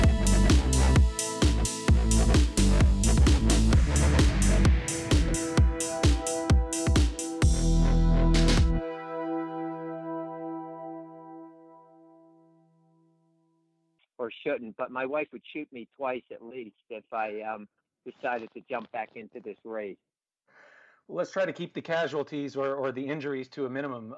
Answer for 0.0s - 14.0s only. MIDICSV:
0, 0, Header, 1, 6, 480
1, 0, Start_track
1, 0, Key_signature, 1, "minor"
1, 0, Tempo, 461538
1, 36, Time_signature, 4, 2, 24, 8
1, 14548, End_track
2, 0, Start_track
2, 0, Title_t, "Ambient pad"
2, 0, Program_c, 0, 92
2, 0, Note_on_c, 0, 57, 79
2, 0, Note_on_c, 0, 60, 91
2, 0, Note_on_c, 0, 64, 84
2, 0, Note_on_c, 0, 71, 74
2, 3835, Note_off_c, 0, 57, 0
2, 3835, Note_off_c, 0, 64, 0
2, 3835, Note_off_c, 0, 71, 0
2, 3836, Note_off_c, 0, 60, 0
2, 3876, Note_on_c, 0, 76, 74
2, 3877, Note_on_c, 0, 64, 81
2, 3877, Note_on_c, 0, 79, 76
2, 3877, Note_on_c, 0, 83, 90
2, 7678, Note_off_c, 0, 64, 0
2, 7678, Note_off_c, 0, 76, 0
2, 7679, Note_off_c, 0, 79, 0
2, 7679, Note_off_c, 0, 83, 0
2, 7719, Note_on_c, 0, 64, 81
2, 7719, Note_on_c, 0, 76, 75
2, 7719, Note_on_c, 0, 83, 88
2, 7720, Note_on_c, 0, 79, 71
2, 12101, Note_off_c, 0, 76, 0
2, 12102, Note_off_c, 0, 64, 0
2, 12102, Note_off_c, 0, 79, 0
2, 12102, Note_off_c, 0, 83, 0
2, 14548, End_track
3, 0, Start_track
3, 0, Title_t, "Analog synth pad"
3, 0, Program_c, 1, 89
3, 0, Note_on_c, 1, 69, 74
3, 0, Note_on_c, 1, 76, 75
3, 0, Note_on_c, 1, 83, 92
3, 3879, Note_on_c, 1, 64, 69
3, 4206, Note_on_c, 1, 71, 92
3, 4518, Note_off_c, 1, 83, 0
3, 4761, Note_off_c, 1, 76, 0
3, 4951, Note_off_c, 1, 69, 0
3, 7705, Note_off_c, 1, 64, 0
3, 7717, Note_on_c, 1, 64, 75
3, 7718, Note_off_c, 1, 71, 0
3, 7805, Note_on_c, 1, 71, 74
3, 12099, Note_off_c, 1, 64, 0
3, 12187, Note_off_c, 1, 71, 0
3, 14548, End_track
4, 0, Start_track
4, 0, Title_t, "Wobble bass"
4, 0, Program_c, 2, 39
4, 36, Note_on_c, 2, 33, 103
4, 158, Note_off_c, 2, 33, 0
4, 180, Note_on_c, 2, 31, 98
4, 501, Note_off_c, 2, 31, 0
4, 517, Note_on_c, 2, 36, 102
4, 982, Note_off_c, 2, 36, 0
4, 1477, Note_on_c, 2, 33, 101
4, 1701, Note_off_c, 2, 33, 0
4, 1957, Note_on_c, 2, 33, 98
4, 2318, Note_off_c, 2, 33, 0
4, 2342, Note_on_c, 2, 33, 96
4, 2422, Note_off_c, 2, 33, 0
4, 2676, Note_on_c, 2, 31, 98
4, 3141, Note_off_c, 2, 31, 0
4, 3158, Note_on_c, 2, 33, 103
4, 3278, Note_off_c, 2, 33, 0
4, 3301, Note_on_c, 2, 36, 97
4, 3518, Note_off_c, 2, 36, 0
4, 3542, Note_on_c, 2, 33, 104
4, 3862, Note_off_c, 2, 33, 0
4, 3878, Note_on_c, 2, 28, 94
4, 3998, Note_off_c, 2, 28, 0
4, 4021, Note_on_c, 2, 38, 92
4, 4341, Note_off_c, 2, 38, 0
4, 4357, Note_on_c, 2, 31, 102
4, 4822, Note_off_c, 2, 31, 0
4, 5317, Note_on_c, 2, 28, 97
4, 5542, Note_off_c, 2, 28, 0
4, 7717, Note_on_c, 2, 28, 93
4, 9115, Note_off_c, 2, 28, 0
4, 14548, End_track
5, 0, Start_track
5, 0, Title_t, "Downlifter"
5, 0, Program_c, 3, 103
5, 3878, Note_on_c, 3, 60, 74
5, 7717, Note_off_c, 3, 60, 0
5, 14548, End_track
6, 0, Start_track
6, 0, Title_t, "Drums"
6, 37, Note_on_c, 9, 36, 112
6, 141, Note_off_c, 9, 36, 0
6, 277, Note_on_c, 9, 46, 101
6, 277, Note_on_c, 9, 51, 86
6, 381, Note_off_c, 9, 46, 0
6, 381, Note_off_c, 9, 51, 0
6, 516, Note_on_c, 9, 38, 119
6, 517, Note_on_c, 9, 36, 116
6, 620, Note_off_c, 9, 38, 0
6, 621, Note_off_c, 9, 36, 0
6, 757, Note_on_c, 9, 46, 90
6, 757, Note_on_c, 9, 51, 83
6, 861, Note_off_c, 9, 46, 0
6, 861, Note_off_c, 9, 51, 0
6, 997, Note_on_c, 9, 36, 114
6, 1101, Note_off_c, 9, 36, 0
6, 1237, Note_on_c, 9, 46, 105
6, 1237, Note_on_c, 9, 51, 81
6, 1341, Note_off_c, 9, 46, 0
6, 1341, Note_off_c, 9, 51, 0
6, 1476, Note_on_c, 9, 38, 120
6, 1477, Note_on_c, 9, 36, 118
6, 1580, Note_off_c, 9, 38, 0
6, 1581, Note_off_c, 9, 36, 0
6, 1717, Note_on_c, 9, 46, 91
6, 1717, Note_on_c, 9, 51, 82
6, 1821, Note_off_c, 9, 46, 0
6, 1821, Note_off_c, 9, 51, 0
6, 1957, Note_on_c, 9, 36, 113
6, 2061, Note_off_c, 9, 36, 0
6, 2197, Note_on_c, 9, 46, 111
6, 2197, Note_on_c, 9, 51, 84
6, 2301, Note_off_c, 9, 46, 0
6, 2301, Note_off_c, 9, 51, 0
6, 2436, Note_on_c, 9, 38, 123
6, 2437, Note_on_c, 9, 36, 125
6, 2540, Note_off_c, 9, 38, 0
6, 2541, Note_off_c, 9, 36, 0
6, 2676, Note_on_c, 9, 38, 65
6, 2677, Note_on_c, 9, 46, 91
6, 2677, Note_on_c, 9, 51, 83
6, 2780, Note_off_c, 9, 38, 0
6, 2781, Note_off_c, 9, 46, 0
6, 2781, Note_off_c, 9, 51, 0
6, 2917, Note_on_c, 9, 36, 116
6, 3021, Note_off_c, 9, 36, 0
6, 3157, Note_on_c, 9, 46, 107
6, 3157, Note_on_c, 9, 51, 82
6, 3261, Note_off_c, 9, 46, 0
6, 3261, Note_off_c, 9, 51, 0
6, 3301, Note_on_c, 9, 36, 61
6, 3396, Note_on_c, 9, 38, 122
6, 3397, Note_off_c, 9, 36, 0
6, 3397, Note_on_c, 9, 36, 122
6, 3500, Note_off_c, 9, 38, 0
6, 3501, Note_off_c, 9, 36, 0
6, 3637, Note_on_c, 9, 38, 88
6, 3637, Note_on_c, 9, 46, 88
6, 3637, Note_on_c, 9, 51, 83
6, 3741, Note_off_c, 9, 38, 0
6, 3741, Note_off_c, 9, 46, 0
6, 3741, Note_off_c, 9, 51, 0
6, 3877, Note_on_c, 9, 36, 114
6, 3981, Note_off_c, 9, 36, 0
6, 4117, Note_on_c, 9, 46, 102
6, 4221, Note_off_c, 9, 46, 0
6, 4356, Note_on_c, 9, 38, 121
6, 4357, Note_on_c, 9, 36, 117
6, 4460, Note_off_c, 9, 38, 0
6, 4461, Note_off_c, 9, 36, 0
6, 4597, Note_on_c, 9, 46, 92
6, 4701, Note_off_c, 9, 46, 0
6, 4837, Note_on_c, 9, 36, 116
6, 4941, Note_off_c, 9, 36, 0
6, 5077, Note_on_c, 9, 46, 103
6, 5181, Note_off_c, 9, 46, 0
6, 5316, Note_on_c, 9, 38, 122
6, 5317, Note_on_c, 9, 36, 119
6, 5420, Note_off_c, 9, 38, 0
6, 5421, Note_off_c, 9, 36, 0
6, 5556, Note_on_c, 9, 46, 89
6, 5660, Note_off_c, 9, 46, 0
6, 5797, Note_on_c, 9, 36, 119
6, 5901, Note_off_c, 9, 36, 0
6, 6036, Note_on_c, 9, 46, 113
6, 6140, Note_off_c, 9, 46, 0
6, 6275, Note_on_c, 9, 38, 123
6, 6277, Note_on_c, 9, 36, 123
6, 6379, Note_off_c, 9, 38, 0
6, 6381, Note_off_c, 9, 36, 0
6, 6517, Note_on_c, 9, 46, 93
6, 6621, Note_off_c, 9, 46, 0
6, 6757, Note_on_c, 9, 36, 116
6, 6861, Note_off_c, 9, 36, 0
6, 6996, Note_on_c, 9, 46, 105
6, 7100, Note_off_c, 9, 46, 0
6, 7141, Note_on_c, 9, 36, 64
6, 7236, Note_on_c, 9, 38, 122
6, 7237, Note_off_c, 9, 36, 0
6, 7237, Note_on_c, 9, 36, 124
6, 7340, Note_off_c, 9, 38, 0
6, 7341, Note_off_c, 9, 36, 0
6, 7477, Note_on_c, 9, 46, 89
6, 7581, Note_off_c, 9, 46, 0
6, 7717, Note_on_c, 9, 36, 105
6, 7717, Note_on_c, 9, 49, 83
6, 7821, Note_off_c, 9, 36, 0
6, 7821, Note_off_c, 9, 49, 0
6, 8677, Note_on_c, 9, 38, 59
6, 8781, Note_off_c, 9, 38, 0
6, 8820, Note_on_c, 9, 38, 72
6, 8917, Note_on_c, 9, 36, 85
6, 8924, Note_off_c, 9, 38, 0
6, 9021, Note_off_c, 9, 36, 0
6, 14548, End_track
0, 0, End_of_file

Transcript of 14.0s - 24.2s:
or shouldn't. But my wife would shoot me twice at least if I um, decided to jump back into this race. Well, let's try to keep the casualties or, or the injuries to a minimum uh,